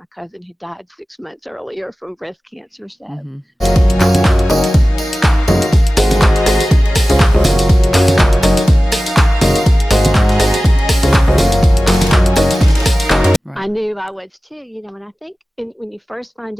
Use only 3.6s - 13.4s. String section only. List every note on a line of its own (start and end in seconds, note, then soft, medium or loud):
3.60 4.99 F#3 medium
3.60 3.92 C#4 medium
3.60 3.92 G#4 medium
3.60 3.92 D#5 medium
3.66 4.99 C#5 medium
3.92 4.99 G#5 medium
4.50 6.13 D#4 medium
4.66 6.13 A#4 medium
4.74 6.13 F5 medium
5.73 7.85 G#4 medium
5.98 7.86 D#5 medium
6.18 7.01 A#5 medium
6.71 7.85 C#4 medium
7.45 8.92 F#3 medium
7.66 8.92 C#5 medium
7.74 8.92 G#5 medium
8.43 10.07 D#4 medium
8.72 10.07 F5 medium
8.77 10.07 A#4 medium
9.66 11.79 G#4 medium
9.85 11.79 D#5 medium
10.11 10.95 A#5 medium
10.64 11.79 C#4 medium
11.38 12.86 F#3 medium
11.64 12.86 C#5 medium
11.64 12.86 G#5 medium
12.37 13.36 D#4 medium
12.45 13.36 F5 medium
12.63 13.36 A#4 medium